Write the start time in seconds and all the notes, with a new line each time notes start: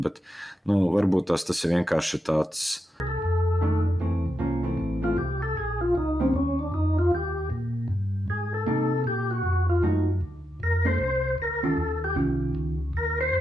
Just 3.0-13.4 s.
Already playing: C2
3.07 A4
3.22 F2
3.61 D#3 A3 D4
4.00 F2 E3 A3 C4
4.13 E2
4.26 C2
4.39 C2 F3 A#3 C#4
4.63 E3 A3 C4
4.77 A1
5.02 E3 A3 C4 F4
5.17 C2 G4
5.42 A4
5.56 A#1 G#4
5.81 F4
5.95 C#2 D#4
6.20 D#3 A#3 C4 C#4 G4
6.34 D#2 C#4
6.59 D4
6.72 F2 D#4
6.99 F4
7.11 D#2 G4
7.50 A#2
7.88 G2
8.28 G#2 G#4
8.54 A4
8.66 C3 A#3 D#4 G4
9.04 A#2 G4
9.31 F#4
9.43 F2
9.69 F4
9.82 F#2 F3 A3 D#4 F#4
10.21 D2
10.60 F2 A#4
10.85 A#3 D4 A4 C5
10.98 C2
11.38 D2 A#4
11.63 D#3 C#4 F4 G4 A4
11.77 D#2
12.04 G4
12.15 C2 D#3 C#4 F4 G4
12.55 C#2
12.93 D#2 A#4
13.21 C5
13.33 F2